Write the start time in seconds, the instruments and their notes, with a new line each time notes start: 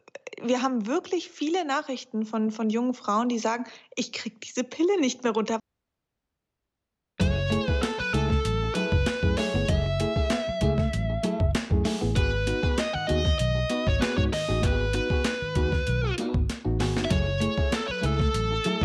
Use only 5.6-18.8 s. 7.20 fingered electric bass F#1, clean electric guitar F#3 A3 E4 G#4, reed electric piano F#3, lead electric guitar C#5, kick, closed hi-hat
7.36 muted clean electric guitar stroke
7.50 clean electric guitar A3, reed electric piano A3 E4 G#4, muted clean electric guitar stroke, closed hi-hat
7.68 clean electric guitar A3 E4 G#4, reed electric piano E4 G#4, lead electric guitar B4, kick
7.82 clean electric guitar B3, reed electric piano E4 G#4, lead electric guitar A4, muted clean electric guitar stroke, snare, closed hi-hat
7.98 reed electric piano F#3, lead electric guitar B4, muted clean electric guitar stroke, muted fingered electric bass stroke
8.14 fingered electric bass C#2, clean electric guitar A3 E4 G#4, reed electric piano A3 E4 G#4, lead electric guitar A4, closed hi-hat
8.29 clean electric guitar A3, muted clean electric guitar stroke, kick, snare
8.45 fingered electric bass A1, reed electric piano F#3, closed hi-hat
8.62 muted clean electric guitar stroke
8.75 clean electric guitar F#3 A3 E4 A4, reed electric piano A3 E4 G#4, lead electric guitar B4, closed hi-hat
8.92 fingered electric bass F#1, muted clean electric guitar stroke, kick
9.06 muted clean electric guitar stroke, snare, closed hi-hat
9.23 fingered electric bass F#2, reed electric piano A3 E4 G#4, muted clean electric guitar stroke, kick
9.37 reed electric piano F#3, clean electric guitar A3 E4 G#4, lead electric guitar C#5, snare, open hi-hat
9.54 fingered electric bass G1, reed electric piano A3 E4 G#4, clean electric guitar B3, muted clean electric guitar stroke
9.68 fingered electric bass F#1, reed electric piano F#3, clean electric guitar F#3 A3 E4 G#4, lead electric guitar E5, kick, closed hi-hat
9.86 muted clean electric guitar stroke
10.00 reed electric piano A3 E4 G#4, clean electric guitar A3, muted clean electric guitar stroke, closed hi-hat
10.16 clean electric guitar A3 E4 G#4, kick
10.30 clean electric guitar B3, reed electric piano E4 G#4, muted clean electric guitar stroke, snare, closed hi-hat
10.48 reed electric piano F#3, muted fingered electric bass stroke, muted clean electric guitar stroke
10.61 fingered electric bass C#2, clean electric guitar A3 E4 G#4, reed electric piano A3 E4 G#4, kick, closed hi-hat
10.78 clean electric guitar A3, muted clean electric guitar stroke, kick, snare
10.93 fingered electric bass A1, reed electric piano F#3, closed hi-hat
11.10 muted clean electric guitar stroke
11.23 clean electric guitar F#3 A3 E4 A4, reed electric piano A3 E4 G#4, closed hi-hat
11.40 fingered electric bass F#1, muted clean electric guitar stroke, kick
11.55 muted clean electric guitar stroke, snare, closed hi-hat
11.70 fingered electric bass F#2, reed electric piano A3 E4 G#4, muted clean electric guitar stroke, kick
11.85 reed electric piano F#3, clean electric guitar A3 E4 G#4, snare, open hi-hat
12.01 fingered electric bass A1, reed electric piano A3 E4 G#4, clean electric guitar B3, muted clean electric guitar stroke
12.16 fingered electric bass G#1, reed electric piano G#2 D#3, clean electric guitar B3 F#4 G#4, lead electric guitar B4, kick, closed hi-hat
12.47 reed electric piano B3 D#4 F#4, muted clean electric guitar stroke, closed hi-hat
12.63 clean electric guitar B3 F#4 G#4, kick
12.77 reed electric piano D#4 F#4, lead electric guitar D#5, muted clean electric guitar stroke, snare, closed hi-hat
12.93 reed electric piano G#2 D#3, lead electric guitar F#5, muted fingered electric bass stroke
13.07 fingered electric bass D#2, clean electric guitar B3 F#4 G#4, reed electric piano B3 D#4 F#4, lead electric guitar D#5, closed hi-hat
13.24 muted clean electric guitar stroke, kick, snare
13.39 fingered electric bass B1, reed electric piano G#2 D#3, lead electric guitar D#5, closed hi-hat
13.55 muted clean electric guitar stroke
13.70 clean electric guitar B3 F#4 B4, reed electric piano B3 D#4 F#4, closed hi-hat
13.86 fingered electric bass G#1, reed electric piano D#4 F#4, lead electric guitar C#5, muted clean electric guitar stroke, kick
14.00 clean electric guitar B3 F#4 G#4, lead electric guitar B4, snare, closed hi-hat
14.17 fingered electric bass G#2, reed electric piano B3 D#4 F#4, lead electric guitar C#5, kick
14.32 reed electric piano G#2 D#3, lead electric guitar D#5, muted clean electric guitar stroke, snare, open hi-hat
14.48 fingered electric bass A1, reed electric piano B3 D#4 F#4, clean electric guitar B3 F#4 G#4
14.62 fingered electric bass G#1, reed electric piano G#2 D#3, clean electric guitar B3 F#4 G#4, lead electric guitar B4, kick, closed hi-hat
14.93 reed electric piano B3 D#4 F#4, lead electric guitar B4, muted clean electric guitar stroke, closed hi-hat
15.10 clean electric guitar B3 F#4 G#4, kick
15.24 reed electric piano D#4 F#4, muted clean electric guitar stroke, snare, closed hi-hat
15.42 reed electric piano G#2 D#3, muted fingered electric bass stroke
15.55 fingered electric bass D#2, reed electric piano B3 D#4 F#4, clean electric guitar B3 F#4 G#4, kick, closed hi-hat
15.72 muted clean electric guitar stroke, kick, snare
15.87 fingered electric bass B1, reed electric piano G#2 D#3, closed hi-hat
16.03 muted clean electric guitar stroke
16.18 reed electric piano B3 D#4 F#4, clean electric guitar B3 F#4 B4, closed hi-hat
16.34 fingered electric bass G#1, muted clean electric guitar stroke, kick
16.49 snare, closed hi-hat
16.65 fingered electric bass A1, reed electric piano B3 D#4 F#4, muted clean electric guitar stroke
16.80 fingered electric bass G#1, reed electric piano G#2 D#3, clean electric guitar B3 F#4 G#4, snare, open hi-hat
16.96 fingered electric bass G1, reed electric piano B3 D#4 F#4, muted clean electric guitar stroke, snare
17.05 lead electric guitar E5
17.11 fingered electric bass F#1, clean electric guitar F#3 A3 E4 G#4, reed electric piano F#3, lead electric guitar C#5, kick, closed hi-hat
17.27 muted clean electric guitar stroke
17.40 clean electric guitar A3, reed electric piano A3 E4 G#4, muted clean electric guitar stroke, closed hi-hat
17.58 clean electric guitar A3 E4 G#4, kick
17.71 clean electric guitar B3, reed electric piano E4 G#4, lead electric guitar A4, muted clean electric guitar stroke, snare, closed hi-hat
17.87 reed electric piano F#3, lead electric guitar C#5, muted clean electric guitar stroke, muted fingered electric bass stroke
17.91 lead electric guitar B4
18.01 fingered electric bass C#2, clean electric guitar A3 E4 G#4, reed electric piano A3 E4 G#4, closed hi-hat
18.06 lead electric guitar A4
18.20 clean electric guitar A3, muted clean electric guitar stroke, kick, snare
18.34 fingered electric bass A1, reed electric piano F#3, closed hi-hat
18.51 muted clean electric guitar stroke
18.64 clean electric guitar F#3 A3 E4 A4, reed electric piano A3 E4 G#4, closed hi-hat